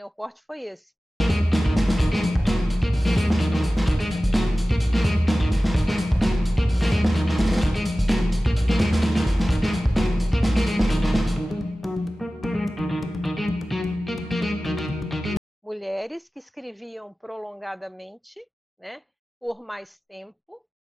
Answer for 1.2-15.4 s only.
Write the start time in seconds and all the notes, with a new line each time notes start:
1.29 D#2 G#3, closed hi-hat, low conga
1.53 D#3, snare, closed hi-hat, high conga
1.66 D#3, kick
1.76 F#1, snare, closed hi-hat
1.89 snare, closed hi-hat, high conga
2.00 D#1 D#3, kick, closed hi-hat
2.13 G#3, snare
2.24 closed hi-hat, high conga
2.35 D#1, kick
2.47 F#3, snare, closed hi-hat
2.59 high conga
2.70 closed hi-hat
2.83 A#1 A#3, kick
2.93 open hi-hat, low conga
3.06 A#3, snare, high conga
3.17 D#2 G#3, closed hi-hat
3.30 snare
3.40 D#3, closed hi-hat, high conga
3.53 D#3, snare
3.63 G#1, closed hi-hat, low conga
3.77 snare, high conga
3.87 D#1 D#3, kick, closed hi-hat
4.00 G#3, closed hi-hat
4.11 closed hi-hat, high conga
4.24 D#1, closed hi-hat
4.34 F#3, snare, closed hi-hat
4.47 high conga
4.58 closed hi-hat
4.71 A#1 A#3, kick
4.80 closed hi-hat
4.94 A#3, snare, high conga
5.04 D#2 G#3, closed hi-hat, low conga
5.27 D#3, snare, closed hi-hat, high conga
5.41 D#3, kick
5.51 F#1, snare, closed hi-hat
5.64 snare, high conga
5.75 D#1 D#3, kick, closed hi-hat
5.88 G#3, snare
5.98 closed hi-hat, high conga
6.12 D#1, kick
6.21 F#3, snare, closed hi-hat
6.35 high conga
6.45 closed hi-hat
6.58 A#1 A#3, kick
6.69 open hi-hat
6.82 A#3, snare, high conga
6.92 D#2 G#3, closed hi-hat
7.05 snare
7.15 D#3, closed hi-hat, high conga
7.29 D#3, snare
7.38 F#1, snare, closed hi-hat, low conga
7.45 snare, closed hi-hat
7.51 snare, closed hi-hat, high conga
7.56 snare, closed hi-hat
7.62 D#1 D#3, kick, closed hi-hat
7.75 G#3, closed hi-hat
7.85 closed hi-hat, high conga
7.99 D#1, closed hi-hat
8.09 F#3, snare, closed hi-hat
8.22 high conga
8.32 closed hi-hat
8.46 A#1 A#3, kick
8.56 closed hi-hat
8.69 A#3, snare, high conga
8.79 D#2 G#3, snare, closed hi-hat, low conga
8.93 snare, closed hi-hat
9.02 D#3, snare, closed hi-hat, high conga
9.16 D#3, snare, closed hi-hat
9.26 F#1, snare, closed hi-hat
9.39 snare, high conga
9.49 D#1 D#3, kick, closed hi-hat
9.63 G#3, snare
9.73 closed hi-hat, high conga
9.86 D#1, kick
9.96 F#3, snare, closed hi-hat
10.10 high conga
10.20 closed hi-hat
10.33 A#1 A#3, kick
10.43 snare, closed hi-hat, low conga
10.56 A#3, snare, closed hi-hat, high conga
10.67 G#3, closed hi-hat
10.79 D#1, snare
10.90 D#3, closed hi-hat, high conga
11.03 D#3, snare
11.14 snare, low conga
11.27 closed hi-hat, high conga
11.37 D#3 D#4 F#4 A#4 A#5
11.50 G#3, muted conga
11.61 high conga
11.84 F#3, muted conga
11.96 high conga
12.07 muted conga
12.21 A#3
12.44 A#3, muted conga, high conga
12.55 G#3
12.67 muted conga
12.78 D#3, high conga
12.91 D#3
13.03 muted conga
13.15 high conga
13.25 D#3, muted conga
13.38 G#3
13.48 high conga
13.61 muted conga
13.72 F#3
13.84 muted conga, high conga
14.08 A#3
14.18 muted conga
14.31 A#3, high conga
14.42 G#3, muted conga
14.65 D#3, high conga
14.79 D#3, muted conga
14.88 low conga
15.02 muted conga, high conga
15.12 D#3
15.25 G#3